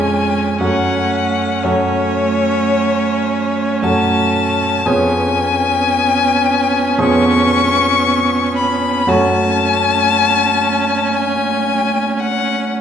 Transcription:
Already playing: F2 G#3 C#4 G#4 C#5 G#5
0.60 F#2 A3 C#4 F#4 C#5 F#5
1.63 F#2 A3 F#4 C#5
3.82 F#2 A3 F#4 C#5 A5
4.86 F2 B3 C#4 G#4 C#5 G#5
6.98 F2 B3 G#4 C#5 C#6
8.57 B5
9.07 F#2 A3 C#4 F#4 C#5 A5
11.15 G#5
12.20 F#5

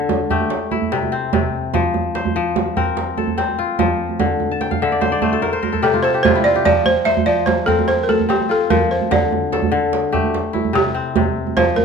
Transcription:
Already playing: D3 C4 F4 A4
0.09 djembe slap, djembe tone
0.30 A3 G4, djembe slap, djembe bass
0.40 djembe tone
0.50 djembe slap
0.71 E4, djembe tone
0.82 djembe bass
0.92 C3, djembe slap
1.03 djembe tone
1.12 C4
1.33 C3, djembe slap, djembe tone, djembe bass
1.43 djembe slap
1.74 F3, djembe slap, djembe bass
1.84 djembe slap
1.94 djembe slap, djembe tone
2.15 C5, djembe slap
2.25 djembe tone, djembe bass
2.36 F3
2.46 djembe slap
2.56 djembe slap, djembe tone
2.76 C4 A#4, djembe slap, djembe bass
2.97 djembe slap
3.18 A4, djembe tone
3.27 djembe bass
3.38 C4, djembe slap
3.48 djembe tone
3.59 F4
3.79 F3, djembe slap, djembe tone, djembe bass
3.89 djembe slap
4.09 djembe tone
4.20 D3, djembe slap, djembe bass
4.40 djembe tone
4.51 A5
4.61 G5, djembe slap
4.71 F5, djembe slap, djembe tone, djembe bass
4.82 D3 E5
4.92 D5
5.01 C5, djembe slap, djembe tone
5.12 D5, djembe slap
5.22 A3 C5, djembe bass
5.32 A4, djembe tone
5.42 A#4, djembe slap
5.53 C5, djembe slap
5.63 A#4, djembe tone
5.72 A4, djembe bass
5.82 C3 G4 A4, djembe slap
5.94 F4, djembe tone
6.03 A4 C5
6.14 G4
6.23 C3 F4 C5, djembe slap, djembe tone, djembe bass
6.35 E4, djembe bass
6.44 F4 D5, djembe slap
6.55 G4, djembe slap
6.65 F3 D5, djembe slap, djembe bass
6.76 djembe slap
6.85 C5, djembe slap, djembe tone
7.05 C5 E5, djembe slap
7.17 djembe tone, djembe bass
7.26 F3 D5
7.37 djembe slap
7.46 C5, djembe slap, djembe tone
7.66 C4 A4 A#4, djembe slap, djembe bass
7.79 djembe tone
7.88 C5, djembe slap
8.03 A#4
8.09 A4, djembe tone
8.20 djembe bass
8.29 C4 G4, djembe slap
8.40 djembe tone
8.49 F4 A4
8.70 F3 A#4, djembe slap, djembe tone, djembe bass
8.91 C5
9.01 djembe tone
9.11 D3 D5, djembe slap, djembe bass
9.22 djembe slap
9.32 djembe slap, djembe tone
9.52 A4, djembe slap
9.62 djembe tone, djembe bass
9.72 D3
9.83 djembe slap
9.93 djembe slap
10.12 A3 G4, djembe slap, djembe bass
10.24 djembe tone
10.34 djembe slap
10.53 E4, djembe tone
10.65 djembe bass
10.73 C3 G4, djembe slap
10.85 djembe tone
10.94 C4
11.16 C3, djembe slap, djembe tone, djembe bass
11.26 djembe slap
11.47 djembe tone
11.57 F3 C5, djembe slap, djembe bass
11.68 djembe slap
11.76 A#4, djembe slap, djembe tone

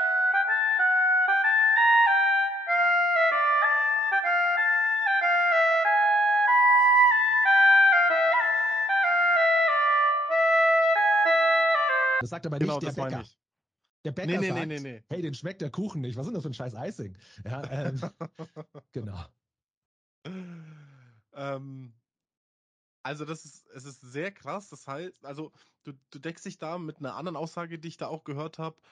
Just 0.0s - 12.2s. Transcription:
Already playing: F#5
0.34 G5
0.49 A5
0.79 F#5
1.28 G5
1.43 A5
1.76 A#5
2.07 G5
2.68 F5
3.16 E5
3.31 D5
3.63 A5
4.12 G5
4.24 F5
4.57 A5
5.07 G5
5.21 F5
5.52 E5
5.85 G#5
6.47 B5
7.11 A5
7.45 G5
7.92 F5
8.09 E5
8.33 B5
8.40 A5
8.89 G5
9.04 F5
9.36 E5
9.68 D5
10.30 E5
10.95 G#5
11.25 E5
11.75 D5
11.89 C5

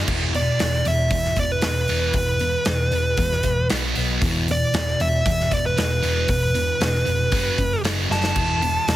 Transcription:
0.08 E1 E2 B2 E3, kick, crash
0.33 E2 B2 D5, open hi-hat
0.59 E1 E2 B2, snare, open hi-hat
0.73 snare
0.85 E1 E2 B2 E5, open hi-hat
1.11 E2 B2, kick, open hi-hat
1.25 snare
1.36 E1 E2 B2 D5, kick, open hi-hat
1.52 B4
1.62 E1 E2 B2, snare, open hi-hat
1.88 E1 E2 B2 E3, open hi-hat
2.13 E1 E2 B2 B4, kick, open hi-hat
2.39 E2 B2, open hi-hat
2.65 E1 E2 B2, snare, open hi-hat
2.92 E1 E2 B2, open hi-hat
3.17 E2 B2, kick, open hi-hat
3.32 snare
3.43 E1 E2 B2, kick, open hi-hat
3.70 B1 B2 F#3 B3, snare, open hi-hat
3.95 B1 B2 F#3 B3, open hi-hat
4.22 E1 E2 B2 E3, kick, open hi-hat
4.48 E2 B2 D5, open hi-hat
4.73 E1 E2 B2, snare, open hi-hat
4.88 snare
5.00 E1 E2 B2 E5, open hi-hat
5.25 E2 B2, kick, open hi-hat
5.40 snare
5.51 E1 E2 B2 D5, kick, open hi-hat
5.66 B4
5.78 E1 E2 B2, snare, open hi-hat
6.03 E1 E2 B2 E3, open hi-hat
6.28 E1 E2 B2 B4, kick, open hi-hat
6.55 E2 B2, open hi-hat
6.80 E1 E2 B2, snare, open hi-hat
6.95 snare
7.05 F1 E2 B2, open hi-hat
7.31 F#1 F#2 C#3 F#3, kick, open hi-hat
7.58 F#1 F#2 C#3, kick, open hi-hat
7.83 F#1 F#2 C#3 F#3, snare, open hi-hat
8.10 F#1 F#2 C#3 F#3 A5, snare
8.24 snare
8.36 E1 E2 B2 E3, kick, crash
8.62 E2 B2, open hi-hat
8.87 E1 E2 B2, snare, open hi-hat

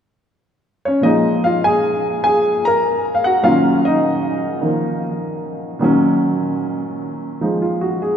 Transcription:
0.85 C#4 C#5
1.01 A#2 F3 G#3 D#4 D#5
1.44 F4 F5
1.64 G#4 G#5
2.24 G#4 G#5
2.65 A#4 A#5
3.15 F5
3.24 F#4 F#5
3.43 A#2 D#3 F#3 C#4 F4 F5
3.85 D#4 D#5
4.61 D#3 F3 A#3
5.79 A#2 D#3 F#3
5.84 C#4
7.41 F3 G#3 D#4
7.62 F4
7.81 F#4
8.02 G#4

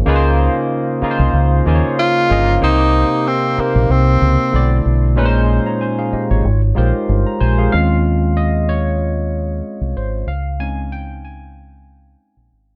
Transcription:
0.06 C#2 C#3 A#3 D#4 F4 G#4 B4
0.16 C5
1.01 C#3 A#3 D#4 F4 G#4 A#4, muted fingered electric bass stroke
1.11 C5
1.19 C2
1.33 C#2
1.65 D#2 C#3 A#3 D#4 F4 G#4 C5
1.75 C#5
1.99 F4
2.29 G1 C#3 A#3 D#4 F4 G#4 D#5
2.60 C2 C3 A#3 D#4 G4 C5
3.28 C4
3.57 C3 A#3 D#4 G4 C5, muted fingered electric bass stroke
3.75 A#1
3.90 C2 C4
4.22 C#2
4.52 B1 D3 A3 D4 E4 D5
4.86 B1
5.16 A#1 A#2 G#3 C#4 D#4 B4
5.26 C5
5.66 C#5 A#5
5.81 C5 G#5
5.99 G#4 F5
6.13 G4 D#5, muted fingered electric bass stroke
6.31 G#1 F4 C#5
6.45 G#1
6.75 A#1 G#3 D#4 F4 G4 A#4 C5
7.09 G1
7.27 A#5
7.40 A#1 C5 G#5
7.58 G#4 F5
7.72 D#2 G#3 C4 C#4 F4 F5
8.37 D#5
8.69 C#5
9.81 C2
9.96 G#1 C5
10.27 C#2 F5
10.59 G#3 C4 C#4 D#4 G#5
10.92 G5
11.25 G#5
12.37 A#1
12.52 G#1

